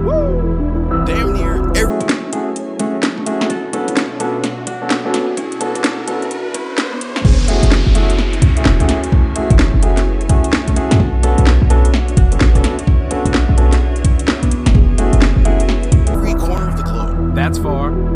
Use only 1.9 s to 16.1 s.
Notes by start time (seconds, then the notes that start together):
Already playing: F#3 A3 B3 C#4 E4 F#4 G#4 A4 B4 C#5 E5 G#5, riser
2.00 C#4 E4, kick, closed hi-hat
2.09 snare, closed hi-hat
2.33 A3 C#4 E4 F#4 G#4, closed hi-hat
2.56 closed hi-hat
2.79 A3 C#4 E4 F#4 G#4, kick, closed hi-hat
3.03 snare, closed hi-hat
3.17 A3 C#4, kick
3.26 A3 C#4 E4 F#4 G#4, closed hi-hat
3.41 snare
3.49 B2 D4 F#4 A4, kick, closed hi-hat
3.73 B3 C#4 D4 F#4 A4, closed hi-hat
3.88 kick, closed hi-hat
3.97 snare, closed hi-hat
4.20 B3 C#4 D4 F#4 A4, closed hi-hat
4.25 A5
4.44 snare, closed hi-hat
4.67 D4 F#4, kick, closed hi-hat
4.82 B3 C#4 D4 F#4 A4
4.90 snare, closed hi-hat
5.05 B3 C#4 D4 F#4 A4
5.14 snare, closed hi-hat
5.37 C#4 E4 B4, kick, closed hi-hat
5.52 closed hi-hat
5.61 B3 C#4 D4 F#4 A4, closed hi-hat
5.75 D4 F#4, kick, closed hi-hat
5.84 snare, closed hi-hat
6.07 B3 C#4 D4 F#4 A4, closed hi-hat
6.22 closed hi-hat
6.31 closed hi-hat
6.54 C#4 E4, kick, closed hi-hat
6.78 snare, closed hi-hat
6.92 B3 D4, kick
7.01 closed hi-hat
7.16 snare
7.25 F#1 E4 G#4 A4 C#5, kick, crash, downlifter
7.48 A3 C#4 E4 F#4 G#4, closed hi-hat
7.56 B4
7.62 F#1 E5 G#5, closed hi-hat
7.72 snare
7.86 F#1
7.95 A3 C#4 E4 F#4 G#4, closed hi-hat
8.10 closed hi-hat
8.19 snare
8.33 closed hi-hat
8.42 C#2 C#4 E4, kick, closed hi-hat
8.57 A3 C#4 E4 F#4 G#4, closed hi-hat
8.65 E1, snare
8.80 F#2 A3 C#4 E4 F#4 G#4, kick, closed hi-hat
8.89 snare, closed hi-hat
9.04 closed hi-hat
9.12 A3 C#4, kick
9.36 A3 C#4 E4 F#4 G#4, closed hi-hat
9.50 F#1 C#4 E4, kick, closed hi-hat
9.59 snare
9.74 F#1
9.83 A3 C#4 E4 F#4 G#4, closed hi-hat
9.97 snare, closed hi-hat
10.21 closed hi-hat
10.29 A3 C#4 E4 F#4 G#4, kick, closed hi-hat
10.44 closed hi-hat
10.53 snare
10.67 A3 C#4, kick, closed hi-hat
10.76 A3 C#4 E4 F#4 G#4, closed hi-hat
10.91 F#2, snare, closed hi-hat
11.00 B1 D4 F#4 A4, kick
11.23 B3 C#4 D4 F#4 A4, closed hi-hat
11.38 B1, closed hi-hat
11.47 snare
11.62 B1
11.70 B3 C#4 D4 F#4 A4, closed hi-hat
11.85 closed hi-hat
11.94 snare
12.08 closed hi-hat
12.17 F#1 D4 F#4, kick, closed hi-hat
12.32 B3 C#4 D4 F#4 A4, closed hi-hat
12.41 A1, snare
12.55 F#1 B3 C#4 D4 F#4 A4, kick, closed hi-hat
12.64 snare, closed hi-hat
12.79 closed hi-hat
12.87 C#4 E4 G#4, kick
13.11 B3 C#4 D4 F#4 A4, closed hi-hat
13.25 B1 D4 F#4, kick, closed hi-hat
13.34 snare
13.49 B1
13.57 B3 C#4 D4 F#4 A4, closed hi-hat
13.72 snare, closed hi-hat
13.96 closed hi-hat
14.04 C#4 E4, kick, closed hi-hat
14.19 closed hi-hat
14.28 snare
14.42 B3 D4, kick, closed hi-hat
14.51 closed hi-hat
14.66 F#1, snare, closed hi-hat
14.74 F#1 E4 G#4 A4, kick
14.98 A3 C#4 E4 F#4 G#4, closed hi-hat
15.13 F#1, closed hi-hat
15.22 snare
15.36 F#1
15.45 A3 C#4 E4 F#4 G#4, closed hi-hat
15.60 G#5, closed hi-hat
15.69 snare
15.83 closed hi-hat
15.92 C#2 C#4 E4, kick, closed hi-hat
16.07 A3 C#4 E4 F#4 G#4, closed hi-hat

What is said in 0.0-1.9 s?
Damn